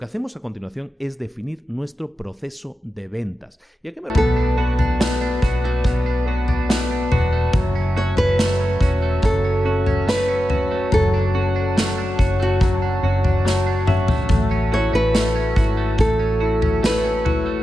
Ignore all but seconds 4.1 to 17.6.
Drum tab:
SD |----o-------o---|----o-------o---|----o-------o---|----o-------o---|
T2 |----------------|----------------|--------------o-|----------------|
FT |o--o----o--o--o-|o--o----o--o--o-|o-------o--o---o|o-------o--o--o-|
BD |------o-o-------|o-----o-o-------|------o-o-------|o-----o-o-------|